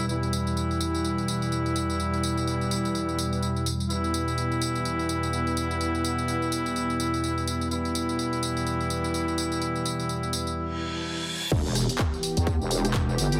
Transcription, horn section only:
0.09 3.73 E3 medium
0.09 3.73 G3 medium
0.09 3.73 B3 medium
0.09 3.73 E4 medium
3.90 7.68 E3 medium
3.90 7.68 G3 medium
3.90 7.68 B3 medium
3.90 7.68 E4 medium
7.71 11.49 E3 medium
7.71 11.49 G3 medium
7.71 11.49 B3 medium
7.71 11.49 E4 medium

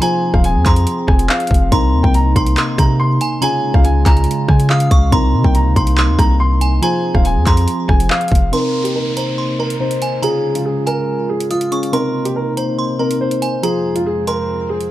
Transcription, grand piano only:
0.01 0.32 G#5 loud
0.34 0.42 F5 medium
0.45 0.60 G#5 medium
0.66 1.06 A#5 medium
1.07 1.24 G#5 medium
1.29 1.69 F5 medium
1.72 2.02 A#5 medium
2.03 2.11 G5 medium
2.15 2.31 A#5 medium
2.36 2.76 C6 medium
2.78 2.94 A#5 medium
3.00 3.40 C6 medium
3.42 3.72 G#5 loud
3.74 3.82 F5 medium
3.84 4.01 G#5 medium
4.06 4.46 A#5 medium
4.49 4.65 G#5 medium
4.70 5.10 F5 medium
5.13 5.43 A#5 loud
5.44 5.52 G5 medium
5.55 5.71 A#5 medium
5.76 6.16 C6 medium
6.18 6.34 A#5 medium
6.40 6.80 C6 medium
6.82 7.13 G#5 loud
7.15 7.23 F5 medium
7.25 7.41 G#5 medium
7.47 7.87 A#5 medium
7.88 8.04 G#5 medium
8.10 8.50 F5 medium
8.53 8.83 A#4 medium
8.84 8.92 G4 medium
8.96 9.11 A#4 medium
9.17 9.57 C5 medium
9.59 9.75 A#4 medium
9.80 10.20 C5 medium
10.23 10.53 G#4 medium
10.55 10.63 F4 medium
10.65 10.81 G#4 medium
10.87 11.27 A#4 medium
11.29 11.45 G#4 medium
11.51 11.91 F4 medium
11.93 12.23 A#4 medium
12.25 12.33 G4 medium
12.36 12.52 A#4 medium
12.57 12.97 C5 medium
12.99 13.15 A#4 medium
13.21 13.61 C5 medium
13.63 13.93 G#4 medium
13.96 14.03 F4 medium
14.06 14.22 G#4 medium
14.28 14.67 A#4 medium
14.69 14.85 G#4 medium

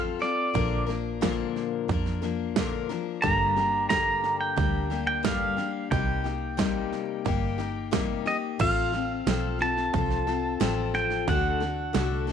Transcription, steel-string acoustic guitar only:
0.00 0.20 F3 medium
0.00 0.21 C4 medium
0.00 0.20 F4 medium
0.00 0.18 A4 medium
0.19 0.55 C4 soft
0.19 0.55 F4 soft
0.19 0.54 A4 medium
0.54 0.88 A#2 medium
0.54 0.88 D3 medium
0.54 0.88 F3 medium
0.54 0.88 A#3 medium
0.54 0.87 D4 medium
0.54 0.85 A#4 medium
0.86 1.21 F3 soft
0.86 1.21 A#3 soft
0.86 1.22 D4 soft
0.86 1.21 A#4 medium
1.21 1.88 A#2 medium
1.21 1.89 D3 medium
1.21 1.87 F3 medium
1.21 1.89 A#3 medium
1.21 1.91 D4 medium
1.21 1.92 A#4 medium
1.88 2.22 F3 medium
1.88 2.23 A#3 medium
1.88 2.22 D4 medium
1.88 2.20 A#4 medium
2.22 2.56 F3 soft
2.22 2.57 A#3 medium
2.22 2.56 D4 medium
2.22 2.56 A#4 medium
2.57 2.90 A#2 medium
2.57 2.90 D3 medium
2.57 2.90 F3 medium
2.57 2.91 A#3 medium
2.57 2.89 D4 medium
2.57 2.88 A#4 medium
2.89 3.24 F3 soft
2.89 3.23 A#3 medium
2.89 3.23 D4 medium
2.89 3.23 A#4 medium
3.23 3.57 G2 medium
3.23 3.57 D3 medium
3.23 3.57 G3 medium
3.23 3.57 A#3 medium
3.23 3.56 D4 medium
3.23 3.55 G4 medium
3.56 3.89 G3 soft
3.56 3.90 A#3 soft
3.56 3.90 D4 medium
3.56 3.90 G4 medium
3.89 4.57 G2 medium
3.89 4.57 D3 medium
3.89 4.56 G3 medium
3.89 4.57 A#3 medium
3.89 4.58 D4 medium
3.89 4.59 G4 medium
4.56 4.90 G3 medium
4.56 4.91 A#3 medium
4.56 4.90 D4 medium
4.56 4.89 G4 medium
4.90 5.23 G3 soft
4.90 5.23 A#3 soft
4.90 5.24 D4 medium
4.90 5.24 G4 medium
5.23 5.57 G2 medium
5.23 5.57 D3 medium
5.23 5.58 G3 medium
5.23 5.58 A#3 medium
5.23 5.57 D4 medium
5.23 5.56 G4 medium
5.57 5.91 G3 soft
5.57 5.92 A#3 soft
5.57 5.91 D4 medium
5.57 5.91 G4 medium
5.91 6.25 C3 medium
5.91 6.25 G3 medium
5.91 6.26 A#3 medium
5.91 6.25 D#4 medium
5.91 6.23 G4 medium
6.24 6.57 A#3 soft
6.24 6.58 D#4 soft
6.24 6.58 G4 medium
6.57 7.25 C3 medium
6.57 7.23 G3 medium
6.57 7.25 A#3 medium
6.57 7.26 D#4 medium
6.57 7.26 G4 medium
7.25 7.59 G3 medium
7.25 7.59 A#3 medium
7.25 7.59 D#4 medium
7.25 7.57 G4 medium
7.58 7.92 A#3 soft
7.58 7.92 D#4 medium
7.58 7.92 G4 medium
7.91 8.26 C3 medium
7.91 8.26 G3 medium
7.91 8.26 A#3 medium
7.91 8.26 D#4 medium
7.91 8.24 G4 medium
8.26 8.60 A#3 soft
8.26 8.60 D#4 medium
8.26 8.59 G4 medium
8.59 8.93 F3 medium
8.59 8.93 C4 medium
8.59 8.93 F4 medium
8.59 8.91 A4 medium
8.92 9.26 C4 soft
8.92 9.27 F4 soft
8.92 9.26 A4 soft
9.26 9.60 F3 medium
9.26 9.60 C4 medium
9.26 9.60 F4 medium
9.26 9.58 A4 medium
9.59 9.94 C4 soft
9.59 9.94 F4 soft
9.59 9.93 A4 medium
9.93 10.27 F3 medium
9.93 10.28 C4 medium
9.93 10.27 F4 medium
9.93 10.26 A4 medium
10.27 10.60 C4 soft
10.27 10.60 F4 soft
10.27 10.61 A4 medium
10.60 11.28 F3 medium
10.60 11.28 C4 loud
10.60 11.28 F4 medium
10.60 11.29 A4 medium
11.28 11.61 D3 medium
11.28 11.62 A3 medium
11.28 11.62 D4 medium
11.28 11.61 F#4 medium
11.28 11.59 A4 medium
11.60 11.94 D4 soft
11.60 11.94 F#4 soft
11.60 11.95 A4 medium
11.93 12.28 D3 medium
11.93 12.28 A3 medium
11.93 12.29 D4 medium
11.93 12.28 F#4 medium
11.93 12.26 A4 medium
12.27 12.32 F#4 medium
12.27 12.32 A4 medium

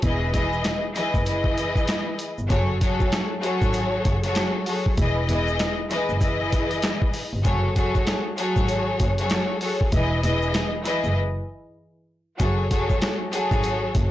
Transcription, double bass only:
0.03 0.29 E1 loud
0.34 0.50 E1 medium
1.15 1.85 F#1 medium
2.38 2.49 G1 medium
2.51 3.02 F#1 loud
3.62 3.72 G#1 medium
4.06 4.31 F#1 medium
4.98 5.24 E1 loud
5.29 5.44 E1 medium
6.10 6.80 F#1 loud
7.33 7.44 G1 medium
7.46 7.97 F#1 loud
8.57 8.67 G#1 loud
9.00 9.26 F#1 medium
9.93 10.19 E1 loud
10.24 10.39 E1 loud
11.04 11.16 F#1 medium
12.40 12.92 F#1 loud
13.52 13.62 G#1 medium
13.95 14.10 F#1 medium

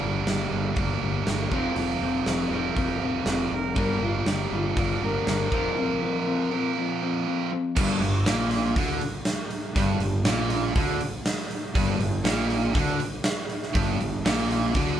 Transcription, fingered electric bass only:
0.01 0.21 G1 medium
0.26 0.46 G1 medium
0.51 0.71 G1 medium
0.77 0.97 G1 medium
1.02 1.22 G1 medium
1.26 1.46 G1 medium
1.51 1.72 F1 medium
1.76 1.97 F1 medium
2.01 2.21 F1 medium
2.27 2.47 F1 medium
2.51 2.71 F1 medium
2.77 2.97 F1 medium
3.01 3.22 F1 medium
3.26 3.46 F1 medium
3.52 3.76 F1 medium
3.76 3.97 G1 medium
4.01 4.21 G1 medium
4.26 4.47 G1 medium
4.52 4.72 G1 medium
4.76 4.97 G1 medium
5.02 5.22 G1 medium
5.28 5.47 G1 medium
5.52 5.72 F1 medium
7.77 8.00 G1 medium
8.00 8.24 G1 medium
8.26 8.73 A#1 medium
8.76 8.99 D2 medium
9.76 9.99 G1 medium
10.00 10.24 G1 medium
10.25 10.72 A#1 medium
10.76 10.99 D2 medium
11.75 11.98 G1 loud
11.99 12.23 G1 medium
12.25 12.72 A#1 medium
12.75 12.99 D2 medium
13.75 13.98 G1 loud
14.01 14.24 G1 medium
14.25 14.72 A#1 medium
14.76 14.99 D2 loud

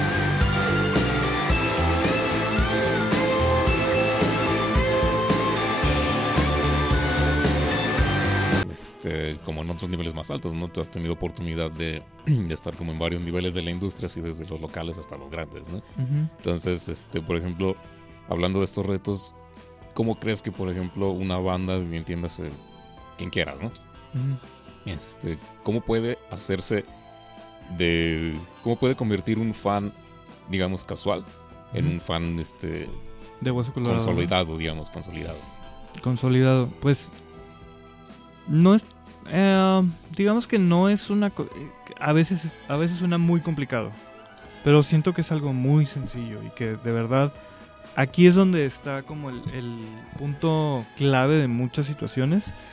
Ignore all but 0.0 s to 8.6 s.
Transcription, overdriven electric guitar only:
0.00 0.41 G2 loud
0.00 0.41 D3 loud
0.00 0.12 F3 loud
0.00 0.14 G3 loud
0.00 0.14 B3 loud
0.00 0.16 G4 loud
0.13 0.26 F3 medium
0.13 0.27 G3 medium
0.13 0.26 B3 medium
0.13 0.26 G4 medium
0.27 muted overdriven electric guitar stroke medium
0.55 0.81 F3 medium
0.55 0.81 G3 medium
0.55 0.81 B3 medium
0.55 0.81 G4 medium
0.82 muted overdriven electric guitar stroke medium
0.94 1.36 G2 medium
0.94 1.36 D3 loud
0.94 1.09 F3 loud
0.94 1.08 G3 loud
0.94 1.07 B3 loud
0.94 1.07 G4 loud
1.07 1.20 F3 medium
1.07 1.22 G3 medium
1.07 1.21 B3 medium
1.07 1.23 G4 medium
1.21 1.35 F3 medium
1.21 1.35 G3 medium
1.21 1.34 B3 medium
1.21 1.33 G4 medium
1.33 1.48 F3 medium
1.33 1.49 G3 medium
1.33 1.48 B3 medium
1.33 1.50 G4 medium
1.48 2.01 A2 loud
1.48 2.01 E3 loud
1.48 1.92 C4 loud
1.48 1.90 E4 loud
1.48 1.88 A4 loud
1.89 2.02 C4 medium
1.89 2.03 E4 medium
1.89 2.04 A4 medium
2.01 3.11 A2 loud
2.01 2.28 E3 loud
2.01 2.30 C4 loud
2.01 2.30 E4 loud
2.01 2.31 A4 loud
2.29 2.43 E3 medium
2.29 2.43 C4 medium
2.29 2.42 E4 medium
2.29 2.43 A4 medium
2.43 muted overdriven electric guitar stroke medium
2.69 2.99 C4 medium
2.69 2.98 E4 medium
2.69 2.99 A4 medium
2.99 muted overdriven electric guitar stroke medium
3.12 3.53 A2 loud
3.12 3.37 E3 loud
3.12 3.27 C4 loud
3.12 3.24 E4 loud
3.12 3.24 A4 loud
3.24 3.39 C4 medium
3.24 3.39 E4 medium
3.24 3.40 A4 medium
3.38 3.65 E3 medium
3.38 3.53 C4 medium
3.38 3.53 E4 medium
3.38 3.51 A4 medium
3.52 3.66 C4 medium
3.52 3.67 E4 medium
3.52 3.66 A4 medium
3.65 4.19 A2 loud
3.65 4.20 E3 loud
3.65 4.08 C4 loud
3.65 4.07 E4 loud
3.65 4.05 A4 loud
4.06 4.21 C4 medium
4.06 4.22 E4 medium
4.06 4.22 A4 medium
4.20 4.75 A2 loud
4.20 4.46 E3 loud
4.20 4.47 C4 loud
4.20 4.48 E4 loud
4.20 4.49 A4 loud
4.47 4.61 E3 medium
4.47 4.62 C4 medium
4.47 4.61 E4 medium
4.47 4.61 A4 medium
4.62 muted overdriven electric guitar stroke soft
4.87 5.15 C4 medium
4.87 5.15 E4 medium
4.87 5.15 A4 medium
5.16 muted overdriven electric guitar stroke soft
5.28 5.69 A2 loud
5.28 5.54 E3 medium
5.28 5.44 C4 loud
5.28 5.43 E4 loud
5.28 5.41 A4 loud
5.42 5.55 C4 medium
5.42 5.56 E4 medium
5.42 5.57 A4 medium
5.55 5.80 E3 medium
5.55 5.69 C4 medium
5.55 5.68 E4 medium
5.55 5.67 A4 medium
5.68 5.81 C4 medium
5.68 5.81 E4 medium
5.68 5.81 A4 medium
5.81 6.34 D3 medium
5.81 6.24 A3 loud
5.81 6.23 C4 loud
5.81 6.21 F#4 loud
6.22 6.35 A3 medium
6.22 6.36 C4 medium
6.22 6.37 F#4 medium
6.35 6.62 D3 loud
6.35 6.63 A3 loud
6.35 6.64 C4 loud
6.35 6.65 F#4 loud
6.63 7.04 D3 medium
6.63 6.78 A3 medium
6.63 6.77 C4 medium
6.63 6.76 F#4 medium
6.78 muted overdriven electric guitar stroke soft
7.05 7.31 A3 medium
7.05 7.31 C4 medium
7.05 7.31 F#4 medium
7.32 muted overdriven electric guitar stroke soft
7.45 7.69 D3 loud
7.45 7.59 A3 loud
7.45 7.58 C4 loud
7.45 7.57 F#4 loud
7.58 7.70 A3 medium
7.58 7.70 C4 medium
7.58 7.71 F#4 medium
7.70 7.96 D3 medium
7.70 7.87 A3 medium
7.70 7.85 C4 medium
7.70 7.84 F#4 medium
7.85 7.99 A3 medium
7.85 7.98 C4 medium
7.85 7.97 F#4 medium
7.99 8.52 G2 loud
7.99 8.52 D3 loud
7.99 8.40 F3 loud
7.99 8.40 G3 loud
7.99 8.38 B3 loud
7.99 8.38 G4 loud
8.38 8.53 F3 medium
8.38 8.54 G3 medium
8.38 8.54 B3 medium
8.38 8.55 G4 medium
8.53 8.63 G2 loud
8.53 8.63 D3 loud
8.53 8.63 F3 loud
8.53 8.63 G3 loud
8.53 8.63 B3 loud
8.53 8.63 G4 loud

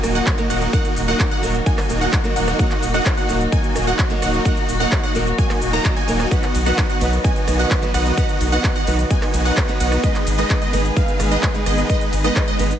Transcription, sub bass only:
0.03 0.21 D#1 medium
0.50 0.67 D#1 medium
0.96 1.14 D#1 loud
1.43 1.60 D#1 loud
1.90 2.07 D#1 medium
2.36 2.53 D#1 medium
2.83 3.00 D#1 loud
3.29 3.46 D#1 loud
3.76 3.93 D#1 medium
4.22 4.39 D#1 medium
4.69 4.86 D#1 loud
5.15 5.32 D#1 loud
5.62 5.79 D#1 medium
6.08 6.25 D#1 medium
6.55 6.72 B1 loud
7.01 7.18 B1 loud
7.48 7.65 B1 medium
7.94 8.12 B1 medium
8.41 8.58 B1 loud
8.87 9.05 B1 loud
9.34 9.51 B1 medium
9.80 9.98 B1 medium
10.27 10.44 G#1 loud
10.73 10.91 G#1 loud
11.20 11.37 G#1 medium
11.66 11.84 G#1 medium
12.13 12.30 G#1 loud
12.59 12.77 G#1 loud

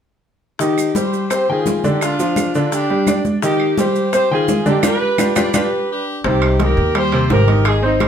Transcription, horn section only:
0.61 0.94 D#4 medium
0.61 0.93 G4 medium
0.97 1.30 G4 medium
0.97 1.29 C5 medium
1.32 1.49 G4 medium
1.32 1.48 C5 medium
1.50 1.83 F4 medium
1.50 1.82 G#4 medium
1.85 2.02 D#4 medium
1.85 2.02 G4 medium
2.03 2.52 D4 medium
2.03 2.52 F4 medium
2.56 2.72 D4 medium
2.56 2.72 F4 medium
2.73 3.22 D4 medium
2.73 3.22 G4 medium
3.44 3.76 D#4 medium
3.44 3.76 G4 loud
3.79 4.11 G4 medium
3.79 4.11 C5 medium
4.14 4.31 G4 medium
4.14 4.30 C5 medium
4.32 4.65 F4 medium
4.32 4.65 G#4 medium
4.68 4.84 D#4 medium
4.68 4.84 G4 medium
4.86 5.34 G4 medium
4.86 5.35 B4 loud
5.38 5.54 B4 medium
5.38 5.54 D5 medium
5.56 5.90 G4 medium
5.56 6.04 B4 medium
5.92 6.24 D4 medium
5.92 6.24 G4 medium
6.27 6.59 D#4 medium
6.27 6.59 G4 medium
6.62 6.96 G4 medium
6.62 6.96 A#4 medium
6.98 7.29 G4 medium
6.98 7.29 C5 loud
7.32 7.64 G4 medium
7.32 7.64 A#4 medium
7.66 7.83 D#4 medium
7.66 7.82 G#4 medium
7.84 8.07 C4 medium
7.84 8.07 D#4 medium

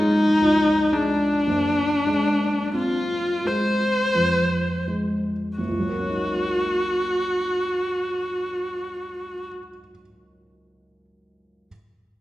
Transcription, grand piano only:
0.00 1.42 F#1 soft
0.00 0.92 G#3 soft
0.00 0.22 C#4 soft
0.41 1.24 C#2 soft
0.92 1.46 G#3 soft
1.47 5.54 F#1 soft
2.07 3.17 G#3 soft
2.74 3.87 C4 soft
3.45 4.57 G#3 soft
4.15 5.30 F2 soft
4.88 5.58 G#3 soft
5.58 9.48 F#1 soft
5.68 9.58 C#2 soft
5.79 9.69 F#3 soft
5.89 9.79 A#3 soft
5.99 9.89 C#4 soft
6.09 9.99 D#4 soft

